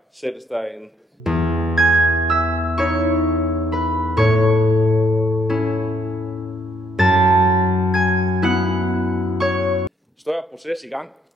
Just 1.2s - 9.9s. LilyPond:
\new Staff \with { instrumentName = "Harp" } { \time 6/8 \key e \major \tempo 4. = 42 << { <e' b' e''>8 <gis'' gis'''>8 <e'' e'''>8 <cis'' cis'''>4 <b' b''>8 | <cis'' cis'''>2. | <a'' a'''>4 <gis'' gis'''>8 <fis'' fis'''>4 <cis'' cis'''>8 | } \\ { e,4. <dis' e'>4. | a,4. <cis' e'>4. | fis,4. <b e'>4. | } >> }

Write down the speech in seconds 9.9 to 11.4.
større proces i gang,